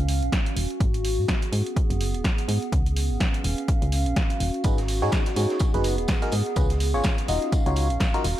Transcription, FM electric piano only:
4.64 4.79 D#4 medium
4.64 4.79 F#4 medium
4.64 4.79 G#4 medium
4.64 4.79 B4 medium
5.02 5.23 D#4 medium
5.02 5.23 F#4 medium
5.02 5.23 G#4 medium
5.02 5.23 C#5 loud
5.36 5.71 D#4 medium
5.36 5.71 F#4 medium
5.36 5.71 G#4 medium
5.36 5.71 C#5 medium
5.74 5.95 D#4 medium
5.74 5.95 F#4 medium
5.74 5.95 G#4 medium
5.74 5.95 B4 medium
6.22 6.34 D#4 medium
6.22 6.34 F#4 medium
6.22 6.34 G#4 medium
6.22 6.34 A#4 loud
6.56 6.72 C#4 medium
6.56 6.72 F4 medium
6.56 6.72 G#4 medium
6.56 6.72 B4 medium
6.94 7.15 C#4 medium
6.94 7.16 F4 medium
6.94 7.16 G#4 medium
6.94 7.16 C#5 loud
7.28 7.63 D#4 medium
7.28 7.63 F4 medium
7.28 7.63 F#4 medium
7.28 7.63 D#5 medium
7.66 7.87 D#4 medium
7.66 7.87 F4 medium
7.66 7.87 F#4 medium
7.66 7.87 C#5 loud
8.14 8.26 D#4 medium
8.14 8.26 F4 medium
8.14 8.26 F#4 medium
8.14 8.26 A#4 loud

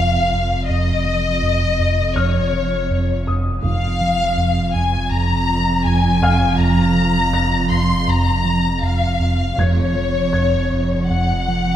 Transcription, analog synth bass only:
0.00 0.18 F2 soft
0.33 0.55 F2 soft
0.69 0.92 F2 medium
1.06 1.28 F3 soft
1.43 1.65 F2 soft
1.79 2.02 F2 soft
2.17 2.39 F2 medium
2.53 2.76 F3 soft
2.91 3.13 F2 soft
3.28 3.50 F2 soft
3.64 3.86 F2 medium
4.01 4.23 F3 soft
4.37 4.59 F2 soft
4.75 4.97 F2 soft
5.11 5.33 F2 medium
5.49 5.71 F3 soft
5.86 6.08 F2 soft
6.22 6.44 F2 soft
6.59 6.81 F2 medium
6.96 7.19 F3 soft
7.33 7.55 F2 soft
7.71 7.93 F2 soft
8.08 8.30 F2 medium
8.45 8.68 F3 soft
8.82 9.05 F2 soft
9.20 9.43 F2 soft
9.58 9.80 F2 medium
9.96 10.18 F3 soft
10.33 10.56 F2 soft
10.72 10.95 F2 soft
11.10 11.33 F2 medium
11.48 11.71 F3 soft

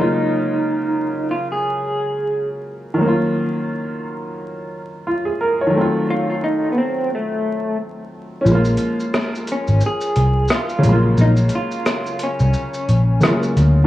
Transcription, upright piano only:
0.00 2.59 C#3 medium
0.00 2.61 F#3 medium
0.00 2.62 G#3 medium
0.00 2.64 A#3 medium
0.00 2.66 F4 medium
2.94 5.65 D#3 medium
2.94 5.68 F#3 medium
3.01 5.69 A#3 medium
3.01 5.71 C#4 medium
3.08 5.05 F4 medium
5.07 5.24 F4 medium
5.25 5.38 G#4 medium
5.40 5.58 A#4 medium
5.61 5.92 C#5 medium
5.66 8.38 D#3 medium
5.66 8.40 F#3 medium
5.73 8.42 A3 medium
5.73 8.44 C4 medium
5.80 8.45 F4 medium
8.41 10.80 F3 medium
8.41 10.78 C#4 medium
8.48 10.81 G#3 medium
8.48 10.83 A#3 medium
8.55 10.85 F4 medium
10.78 13.16 C#3 medium
10.78 13.18 F#3 medium
10.85 13.19 G#3 medium
10.85 13.21 A#3 medium
10.92 13.23 F4 medium
13.20 13.86 C#3 soft
13.20 13.86 F#3 soft
13.20 13.86 G#3 soft
13.25 13.86 A#3 soft
13.25 13.86 F4 medium

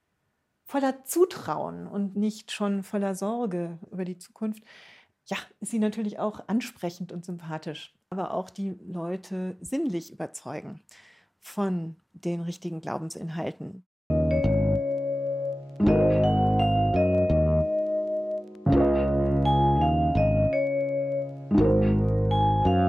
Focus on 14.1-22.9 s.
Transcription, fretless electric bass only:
14.10 14.38 D#2 medium
14.44 14.73 G#1 loud
15.86 16.89 G#1 loud
16.94 17.23 F#2 medium
17.30 17.59 D#2 medium
18.72 19.80 C#2 loud
19.80 20.09 D#2 medium
20.15 20.45 G#1 medium
21.58 22.61 G#1 loud
22.65 22.88 F#2 medium

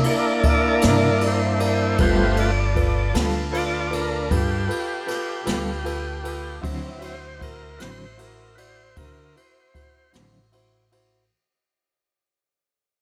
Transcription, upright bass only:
0.84 1.96 G2 medium
1.99 3.12 G1 loud
3.15 4.27 D2 medium
4.31 4.67 G2 loud
5.47 6.60 D2 medium
6.64 7.77 D2 loud
7.81 8.94 A1 medium
8.97 9.33 D3 loud
10.16 11.28 A1 medium

